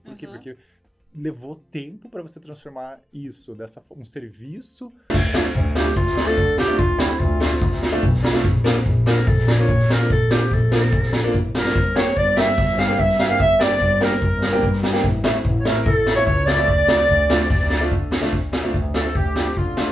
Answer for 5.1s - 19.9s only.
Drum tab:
CC |x---------------|----------------|----------------|----------------|
SD |--o---oo-oo---o-|--o---oo-oo--ooo|--o---oo-oo--oo-|--o---oo-oo---oo|
BD |o---o---o---o---|o---o---o---o---|o---o---o---o---|o---o---o---o---|

CC |----------------|----------------|----------------|----------------|
SD |--o---o-ooo--oo-|--oo--o---o--ooo|--o---o---o---o-|--o---ooooo---oo|
BD |o---o---o---o---|o---o---o---o---|o---o---o---o---|o---o---o---o---|

CC |----------------|
SD |--o---o---o---o-|
BD |o---o---o---o---|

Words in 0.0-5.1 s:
Por quê? Uhum. Porque levou tempo para você transformar isso, dessa um serviço,